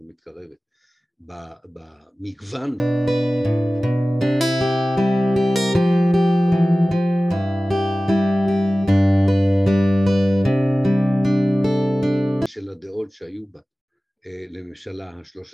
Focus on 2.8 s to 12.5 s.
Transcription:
Already playing: B2 D4
3.08 B4
3.45 A2
3.83 B2
4.21 C3 D4
4.41 E4
4.61 G4
4.97 G3 E4
5.36 G4
5.56 A#4
5.75 F3 G4
6.14 G4
6.52 E3
6.91 F3
7.30 G2 E4
7.70 G4
8.08 G3 E4
8.48 G4
8.88 G2 D4
9.28 B4
9.66 G3 D4
10.07 B4
10.45 C3
10.85 G3
11.25 D4
11.64 A4
12.03 D4
12.42 E4

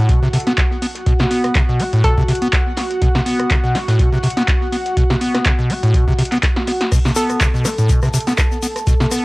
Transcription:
Already playing: A2 F#4 F#5
0.09 B2, kick, closed hi-hat
0.22 C3, snare
0.33 C3, closed hi-hat, open hi-hat
0.40 closed hi-hat
0.47 B3, snare, closed hi-hat
0.58 kick, snare, clap, closed hi-hat
0.71 snare
0.82 B3, closed hi-hat, open hi-hat
0.95 snare, closed hi-hat
1.06 B2, kick, closed hi-hat
1.19 C3, snare, closed hi-hat
1.31 B3, closed hi-hat, open hi-hat
1.44 cross-stick, closed hi-hat
1.55 B2, kick, snare, clap, closed hi-hat
1.69 B2, snare
1.80 B3, closed hi-hat, open hi-hat
1.93 A2, closed hi-hat
2.04 B2 A4, kick, closed hi-hat
2.17 C3, kick
2.28 C3, closed hi-hat, open hi-hat
2.35 closed hi-hat
2.42 B3, closed hi-hat
2.53 kick, snare, clap, closed hi-hat
2.77 B3, snare, closed hi-hat, open hi-hat
2.90 snare, closed hi-hat
3.02 B2, kick, closed hi-hat
3.15 C3, snare
3.26 B3, closed hi-hat, open hi-hat
3.39 cross-stick, closed hi-hat
3.50 B2, kick, snare, clap, closed hi-hat
3.64 B2, snare
3.75 B3, snare, closed hi-hat, open hi-hat
3.88 A2, snare, closed hi-hat
3.99 B2, kick, closed hi-hat
4.12 C3, snare
4.23 C3, closed hi-hat, open hi-hat
4.30 closed hi-hat
4.37 B3, snare, closed hi-hat
4.48 kick, snare, clap, closed hi-hat
4.61 snare
4.72 B3, closed hi-hat, open hi-hat
4.86 snare, closed hi-hat
4.97 B2, kick, closed hi-hat
5.10 C3, snare, closed hi-hat
5.21 B3, closed hi-hat, open hi-hat
5.35 cross-stick, snare, closed hi-hat
5.45 B2, kick, snare, clap, closed hi-hat
5.59 B2, snare
5.70 B3, closed hi-hat, open hi-hat
5.83 A2, snare, closed hi-hat
5.94 B2, kick, closed hi-hat
6.08 C3, kick
6.19 C3, closed hi-hat, open hi-hat
6.25 closed hi-hat
6.32 B3, snare, clap, closed hi-hat
6.43 kick, snare, clap, closed hi-hat
6.56 snare
6.67 B3, snare, closed hi-hat, open hi-hat
6.81 snare, closed hi-hat
6.92 B2 A4 A5, kick, cross-stick, closed hi-hat, crash, shaker
7.05 C3, snare, shaker
7.15 B3 A4, closed hi-hat, open hi-hat, shaker
7.30 cross-stick, closed hi-hat, shaker
7.40 B2, kick, snare, clap, closed hi-hat, shaker
7.54 B2, snare, shaker
7.65 B3, cross-stick, snare, closed hi-hat, open hi-hat, shaker
7.78 A2, closed hi-hat, shaker
7.89 B2, kick, closed hi-hat, shaker
8.02 C3, cross-stick, snare, shaker
8.14 C3, closed hi-hat, open hi-hat, shaker
8.20 closed hi-hat
8.27 B3, snare, closed hi-hat, shaker
8.37 kick, cross-stick, snare, clap, closed hi-hat, shaker
8.51 snare, shaker
8.62 B3, closed hi-hat, open hi-hat, shaker
8.76 cross-stick, snare, closed hi-hat, shaker
8.87 B2, kick, closed hi-hat, shaker
9.00 C3, snare, closed hi-hat, shaker
9.11 B3, cross-stick, closed hi-hat, open hi-hat, shaker

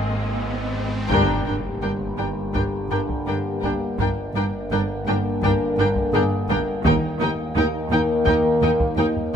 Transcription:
Already playing: G#1 G#2 C4 G#4 D#5, riser
1.09 G1 G2 D3 G3 A#3 D4 G4 A#4 G5, taiko, impact
1.44 G1 G2 D4 A#4 G5
1.82 G1 G2 G3 D4 A#4 G5
2.17 G1 G2 D4 G4 A#4 G5
2.54 G1 G2 G3 D4 A#4 G5, taiko
2.91 G1 G2 D4 A#4 G5
3.09 taiko
3.27 G1 G2 D4 A#4 G5
3.62 G1 G2 D4 A#4 G5, taiko
3.99 G1 G2 D3 A#3 D4 A#4 G5, taiko
4.35 G1 G2 D4 A#4 G5
4.71 G1 G2 G3 D4 A#4 G5
5.07 G1 G2 D4 A#4 G5
5.42 G1 G2 G3 D4 A#4 G5, taiko
5.78 G1 G2 D4 A#4 G5
5.96 taiko
6.13 G1 G2 D4 G#4 A#4 G5
6.49 G1 G2 D4 A#4 G5, taiko
6.84 D#2 D#3 A#3 D#4 A#4 G5, taiko
7.20 D#2 D#3 D#4 A#4 G5
7.55 D#2 D#4 A#4 G5
7.91 D#2 D#3 D#4 A#4 G5
8.26 D#2 D#4 A#4 G5, taiko
8.62 D#2 D#3 D#4 A#4 G5
8.80 taiko
8.97 D#2 D#3 D#4 A#4 G5
9.16 taiko low

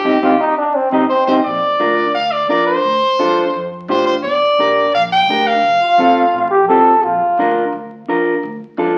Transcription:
Already playing: G4
0.05 C2 C4 D#4 G4
0.22 C2 C4 D#4 F4 G4
0.40 D#4
0.58 D4
0.75 C4
0.92 C2 C4 D#4 G4
1.09 C4 C5
1.27 C2 C4 D#4 G4 C5
1.44 A#1 D5
1.80 D2 D4 F4 A#4
2.15 D2 F5
2.32 D5
2.49 F2 D4 F4 A#4 D5
2.67 C5
2.84 D2
3.19 F2 D4 F4 A4
3.54 F2
3.88 A1 D4 F4 G4 C5
4.07 C5
4.23 G1 D5
4.58 A#1 D4 G4 A#4
4.93 A#1 F5
5.13 G5
5.28 D2 D4 G4 A#4
5.47 F5
5.63 F1
5.81 F4
5.98 A1 C4 F4 A4
6.34 A1
6.51 G4
6.68 C2 C4 F4 G4 A4
7.03 A#1 F4
7.37 D2 D4 F4 A#4
7.73 D2
8.08 F2 D4 F4 A#4
8.43 D2
8.77 F2 D4 F4 A4

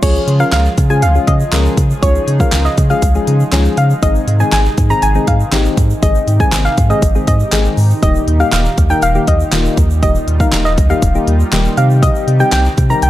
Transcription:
0.02 C#2 C#3 F3 G#3 C#4 F4 G#4 C#5, kick, closed hi-hat, crash, shaker
0.15 shaker
0.28 C#3, closed hi-hat
0.40 F3 G#3 C#4 F4 A#4 F5, shaker
0.52 C#2 F5, snare, clap, closed hi-hat, shaker
0.65 shaker
0.78 C#3, kick, closed hi-hat, shaker
0.90 F3 G#3 C#4 F4 G#4 G#5, shaker
1.02 C#2 F5, closed hi-hat, shaker
1.15 F3 G#3 C#4 F4 G#4, shaker
1.27 C#3 D#5, kick, closed hi-hat
1.40 shaker
1.52 C#2 F3 G#3 C#4 F4 A#4, snare, clap, closed hi-hat, shaker
1.65 shaker
1.77 C#3, kick, closed hi-hat, shaker
1.90 shaker
2.02 C#2 F3 G#3 C#4 D#4 F4 G#4 C#5, kick, closed hi-hat, shaker
2.15 shaker
2.28 C#3, closed hi-hat
2.40 F3 G#3 C#4 F4 A#4 F5, kick, shaker
2.52 C#2, snare, clap, closed hi-hat, shaker
2.65 D#5, shaker
2.78 C#3, kick, closed hi-hat, shaker
2.90 F3 G#3 C#4 F4 G#4 F5, shaker
3.02 C#2, kick, closed hi-hat, shaker
3.15 F3 G#3 C#4 F4 G#4, shaker
3.27 C#3, closed hi-hat
3.40 shaker
3.52 C#2 F3 G#3 C#4 F4 G#4, snare, clap, closed hi-hat, shaker
3.65 shaker
3.77 C#3 F5, closed hi-hat, shaker
3.90 shaker
4.02 G#1 C3 D#3 G#3 C4 D#4 G#4 D#5, kick, closed hi-hat, shaker
4.15 shaker
4.28 G#2, closed hi-hat
4.40 D#3 G#3 C4 D#4 G#4 G#5, shaker
4.52 G#1 G#5, snare, clap, closed hi-hat, shaker
4.65 shaker
4.78 G#2, kick, closed hi-hat, shaker
4.90 D#3 G#3 C4 D#4 G#4 A#5, shaker
5.02 G#1 G#5, closed hi-hat, shaker
5.15 D#3 G#3 C4 D#4 G#4, shaker
5.27 G#2 F5, kick, closed hi-hat
5.40 shaker
5.52 G#1 D#3 G#3 C4 D#4 G4, snare, clap, closed hi-hat, shaker
5.65 shaker
5.77 G#2, kick, closed hi-hat, shaker
5.90 shaker
6.02 G#1 D#3 G#3 C4 D#4 G4 G#4 D#5, kick, closed hi-hat, shaker
6.15 shaker
6.28 G#2, closed hi-hat, shaker
6.40 D#3 G#3 C4 D#4 G#4 G#5, kick, shaker
6.52 G#1, snare, clap, closed hi-hat, shaker
6.65 F5, shaker
6.78 G#2, kick, closed hi-hat, shaker
6.90 D#3 G#3 C4 D#4 G#4 D#5, shaker
7.02 G#1, kick, closed hi-hat, shaker
7.15 D#3 G#3 C4 D#4 G#4, shaker
7.27 G#2 D#5, kick, closed hi-hat, shaker
7.40 shaker
7.52 G#1 D#3 G#3 C4 D#4 G#4, snare, clap, closed hi-hat, shaker
7.65 shaker
7.77 G#2, open hi-hat, shaker
7.90 shaker
8.02 D#1 A#2 D#3 G3 A#3 D#4 G4 D#5, kick, closed hi-hat, shaker
8.15 shaker
8.28 D#2, closed hi-hat
8.40 D#3 G3 A#3 D#4 G4 F5, shaker
8.52 D#1 F5, snare, clap, closed hi-hat, shaker
8.65 shaker
8.78 D#2, kick, closed hi-hat, shaker
8.90 D#3 G3 A#3 D#4 A#4 G5, shaker
9.02 D#1 F5, closed hi-hat, shaker
9.15 D#3 G3 A#3 D#4 G4, shaker
9.27 D#2 D#5, kick, closed hi-hat
9.40 shaker
9.52 D#1 D#3 G3 A#3 D#4 F4, snare, clap, closed hi-hat, shaker
9.65 shaker
9.77 D#2, kick, closed hi-hat, shaker
9.90 shaker
10.02 D#1 D#3 G3 A#3 D#4 F4 G4 D#5, kick, closed hi-hat, shaker
10.15 shaker
10.28 D#2, closed hi-hat
10.40 D#3 G3 A#3 D#4 A#4 F5, kick, shaker
10.52 D#1, snare, clap, closed hi-hat, shaker
10.65 D#5, shaker
10.78 D#2, kick, closed hi-hat, shaker
10.90 D#3 G3 A#3 D#4 G4 F5, shaker
11.02 D#1, kick, closed hi-hat, shaker
11.15 D#3 G3 A#3 D#4 G4, shaker
11.27 D#2, closed hi-hat
11.40 shaker
11.52 D#1 D#3 G3 A#3 D#4 G4, snare, clap, closed hi-hat, shaker
11.65 shaker
11.77 C3 D#3 G3 C4 D#4 G4 F5, closed hi-hat, shaker
11.90 shaker
12.02 D#5, kick, closed hi-hat, shaker
12.15 shaker
12.28 C3, closed hi-hat
12.40 D#3 G3 C4 D#4 G4 G5, shaker
12.52 C2 G5, snare, clap, closed hi-hat, shaker
12.65 shaker
12.78 C3, kick, closed hi-hat, shaker
12.90 D#3 G3 C4 D#4 A#4 A#5, shaker
13.02 C2 G5, closed hi-hat, shaker

